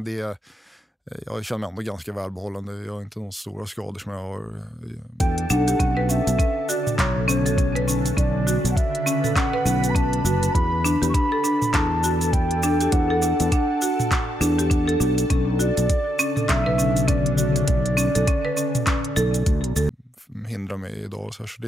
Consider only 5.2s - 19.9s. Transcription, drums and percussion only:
5.20 kick loud
5.20 closed hi-hat medium
5.20 shaker soft
5.38 closed hi-hat soft
5.50 shaker medium
5.68 closed hi-hat soft
5.68 shaker soft
5.80 kick loud
5.80 closed hi-hat medium
5.80 shaker soft
6.10 shaker medium
6.27 closed hi-hat soft
6.27 shaker soft
6.39 kick loud
6.39 closed hi-hat medium
6.39 shaker soft
6.69 shaker medium
6.87 mid tom medium
6.87 shaker soft
6.99 kick loud
6.99 clap medium
6.99 closed hi-hat medium
6.99 shaker soft
7.29 shaker medium
7.46 closed hi-hat soft
7.46 shaker medium
7.58 kick loud
7.58 closed hi-hat medium
7.58 shaker soft
7.76 closed hi-hat soft
7.88 shaker medium
8.06 closed hi-hat soft
8.06 shaker soft
8.17 kick loud
8.17 closed hi-hat medium
8.17 shaker soft
8.48 shaker medium
8.65 closed hi-hat soft
8.65 shaker soft
8.77 kick loud
8.77 closed hi-hat medium
8.77 shaker soft
8.95 closed hi-hat soft
9.07 shaker medium
9.24 mid tom medium
9.24 shaker soft
9.36 kick loud
9.36 clap medium
9.36 closed hi-hat medium
9.36 shaker soft
9.66 shaker medium
9.84 closed hi-hat soft
9.84 shaker soft
9.95 kick loud
9.95 closed hi-hat medium
9.95 shaker soft
10.13 closed hi-hat soft
10.26 shaker medium
10.43 closed hi-hat soft
10.43 shaker soft
10.55 kick loud
10.55 closed hi-hat medium
10.55 shaker soft
10.85 shaker medium
11.03 closed hi-hat soft
11.03 shaker soft
11.14 kick loud
11.14 closed hi-hat medium
11.14 shaker soft
11.45 shaker medium
11.62 mid tom medium
11.62 shaker soft
11.74 kick loud
11.74 clap medium
11.74 closed hi-hat medium
11.74 shaker soft
12.04 shaker medium
12.21 closed hi-hat soft
12.21 shaker soft
12.33 kick loud
12.33 closed hi-hat medium
12.33 shaker soft
12.51 closed hi-hat soft
12.63 shaker medium
12.81 closed hi-hat soft
12.81 shaker soft
12.92 kick loud
12.92 closed hi-hat medium
12.92 shaker soft
13.22 shaker medium
13.40 closed hi-hat soft
13.40 shaker soft
13.52 kick loud
13.52 closed hi-hat medium
13.52 shaker soft
13.82 shaker medium
14.00 mid tom medium
14.00 shaker soft
14.11 kick loud
14.11 clap medium
14.11 closed hi-hat medium
14.11 shaker soft
14.42 shaker medium
14.59 closed hi-hat soft
14.59 shaker soft
14.71 kick loud
14.71 closed hi-hat medium
14.71 shaker soft
14.89 closed hi-hat soft
15.01 shaker medium
15.18 closed hi-hat soft
15.18 shaker soft
15.30 kick loud
15.30 closed hi-hat medium
15.30 shaker soft
15.60 shaker medium
15.77 closed hi-hat soft
15.77 shaker soft
15.90 kick loud
15.90 closed hi-hat medium
15.90 shaker soft
16.19 shaker medium
16.37 mid tom medium
16.37 shaker soft
16.49 kick loud
16.49 clap medium
16.49 closed hi-hat medium
16.49 shaker soft
16.79 shaker medium
16.97 closed hi-hat soft
16.97 shaker soft
17.08 kick loud
17.08 closed hi-hat medium
17.08 shaker soft
17.26 closed hi-hat soft
17.38 shaker medium
17.56 closed hi-hat soft
17.56 shaker soft
17.68 kick loud
17.68 closed hi-hat medium
17.68 shaker soft
17.86 closed hi-hat soft
17.98 shaker medium
18.15 closed hi-hat soft
18.15 shaker soft
18.27 kick loud
18.27 closed hi-hat medium
18.27 shaker soft
18.57 shaker medium
18.75 closed hi-hat soft
18.75 mid tom medium
18.75 shaker soft
18.87 kick loud
18.87 clap medium
18.87 closed hi-hat medium
18.87 shaker soft
19.04 closed hi-hat soft
19.17 shaker medium
19.34 closed hi-hat soft
19.34 shaker soft
19.46 kick loud
19.46 closed hi-hat medium
19.46 shaker soft
19.64 closed hi-hat soft
19.76 shaker medium

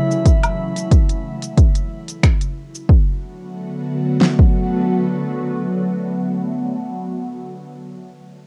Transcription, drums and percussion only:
0.11 shaker medium
0.26 kick medium
0.26 closed hi-hat medium
0.26 shaker medium
0.43 closed hi-hat soft
0.43 low woodblock medium
0.43 shaker soft
0.76 closed hi-hat soft
0.76 shaker medium
0.91 kick loud
0.91 closed hi-hat medium
0.91 shaker medium
1.09 closed hi-hat soft
1.09 shaker soft
1.42 closed hi-hat soft
1.42 shaker medium
1.57 kick loud
1.57 closed hi-hat medium
1.57 shaker soft
1.75 closed hi-hat soft
1.75 shaker soft
2.08 closed hi-hat soft
2.08 shaker medium
2.23 finger snap medium
2.23 kick loud
2.23 closed hi-hat medium
2.23 shaker medium
2.41 closed hi-hat soft
2.41 shaker soft
2.75 shaker medium
2.89 kick loud
4.21 snare medium
4.39 kick medium

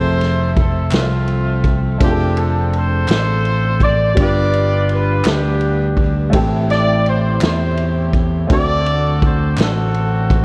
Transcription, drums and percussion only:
0.21 snare soft
0.21 ride medium
0.57 kick loud
0.57 ride soft
0.91 snare loud
0.91 clap medium
0.91 ride medium
1.28 ride soft
1.64 kick medium
1.64 ride soft
2.01 kick loud
2.01 ride medium
2.37 ride medium
2.73 ride soft
3.08 snare loud
3.08 clap medium
3.08 ride medium
3.45 ride soft
3.80 kick medium
3.80 ride soft
4.17 kick loud
4.17 ride medium
4.53 ride medium
4.89 ride soft
5.24 snare loud
5.24 clap loud
5.24 ride medium
5.61 ride soft
5.97 kick medium
5.97 ride soft
6.33 kick loud
6.33 ride loud
6.70 snare soft
6.70 ride medium
7.06 ride soft
7.41 snare loud
7.41 clap loud
7.41 ride medium
7.77 ride soft
8.13 kick medium
8.13 ride soft
8.50 kick loud
8.50 ride medium
8.86 ride medium
9.22 kick loud
9.22 ride soft
9.58 snare loud
9.58 clap loud
9.58 ride medium
9.94 ride soft
10.30 kick loud
10.30 ride soft

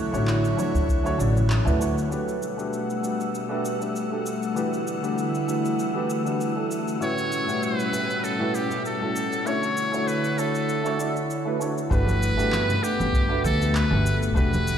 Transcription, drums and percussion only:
0.14 cabasa soft
0.27 clap loud
0.27 cabasa soft
0.45 cabasa soft
0.58 high conga medium
0.58 cabasa medium
0.75 cabasa soft
0.89 kick loud
0.89 cabasa soft
1.06 cabasa soft
1.20 cabasa medium
1.36 high conga medium
1.36 low conga medium
1.36 cabasa soft
1.50 clap loud
1.50 cabasa soft
1.65 low conga medium
1.65 cabasa soft
1.81 cabasa medium
1.98 cabasa soft
2.12 cabasa soft
2.28 cabasa soft
2.43 cabasa medium
2.59 cabasa soft
2.73 cabasa soft
2.90 cabasa soft
3.04 cabasa medium
3.21 cabasa soft
3.35 cabasa soft
3.65 cabasa medium
3.82 cabasa soft
3.96 cabasa soft
4.26 cabasa medium
4.43 cabasa soft
4.57 cabasa soft
4.73 cabasa soft
4.87 cabasa medium
5.04 cabasa soft
5.18 cabasa soft
5.35 cabasa soft
5.49 cabasa medium
5.65 cabasa soft
5.79 cabasa soft
6.10 cabasa medium
6.26 cabasa soft
6.41 cabasa soft
6.71 cabasa medium
6.88 cabasa soft
7.02 cabasa soft
7.18 cabasa soft
7.32 cabasa medium
7.49 cabasa soft
7.63 cabasa soft
7.80 cabasa soft
7.94 cabasa medium
8.10 cabasa soft
8.24 cabasa soft
8.55 cabasa medium
8.71 cabasa soft
8.86 cabasa soft
9.16 cabasa medium
9.33 cabasa soft
9.47 cabasa soft
9.63 cabasa soft
9.77 cabasa medium
9.94 cabasa soft
10.08 cabasa soft
10.24 cabasa soft
10.39 cabasa medium
10.55 cabasa soft
10.69 cabasa soft
10.86 cabasa soft
11.00 cabasa medium
11.16 cabasa soft
11.31 cabasa soft
11.61 cabasa medium
11.78 cabasa soft
11.91 kick loud
11.91 cabasa soft
12.06 high conga medium
12.06 cabasa soft
12.23 cabasa medium
12.39 cabasa soft
12.52 clap loud
12.52 high conga medium
12.52 cabasa soft
12.69 low conga medium
12.69 cabasa soft
12.84 cabasa medium
12.99 high conga loud
12.99 cabasa soft
13.13 kick loud
13.13 cabasa soft
13.44 kick medium
13.44 high conga medium
13.44 cabasa medium
13.62 cabasa soft
13.75 clap loud
13.75 cabasa soft
13.91 high conga medium
14.06 cabasa medium
14.23 cabasa soft
14.36 kick loud
14.36 cabasa soft
14.53 high conga medium
14.53 cabasa soft
14.68 cabasa medium

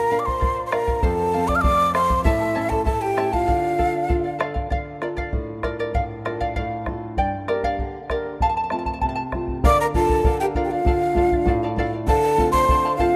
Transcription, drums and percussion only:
0.28 bombo low soft
0.42 bombo low medium
0.72 bombo rim medium
0.88 bombo low medium
1.03 bombo low medium
1.49 bombo low medium
1.64 bombo low medium
1.95 bombo rim medium
2.10 bombo low medium
2.25 bombo low medium
2.71 bombo low medium
2.86 bombo low medium
3.18 bombo rim soft
3.33 bombo low medium
3.48 bombo low medium
3.79 bombo low soft
4.10 bombo low medium
4.41 bombo rim medium
4.56 bombo low medium
4.71 bombo low medium
5.02 bombo rim medium
5.17 bombo low medium
5.33 bombo low medium
5.63 bombo rim medium
5.63 bombo low soft
5.95 bombo low medium
6.26 bombo rim medium
6.41 bombo low soft
6.56 bombo low medium
6.86 bombo rim soft
6.86 bombo low soft
7.17 bombo low medium
7.48 bombo rim soft
7.63 bombo low soft
7.79 bombo low medium
8.10 bombo rim medium
8.10 bombo low soft
8.40 bombo low medium
8.70 bombo rim soft
8.86 bombo low soft
9.02 bombo low medium
9.32 bombo rim soft
9.32 bombo low soft
9.48 bombo low soft
9.64 bombo low medium
9.94 bombo low medium
10.09 bombo low medium
10.24 bombo low medium
10.55 bombo low medium
10.86 bombo low medium
11.16 bombo low medium
11.32 bombo low medium
11.47 bombo low medium
11.77 bombo low medium
12.08 bombo low medium
12.39 bombo low medium
12.54 bombo low medium
12.69 bombo low medium
12.99 bombo low medium

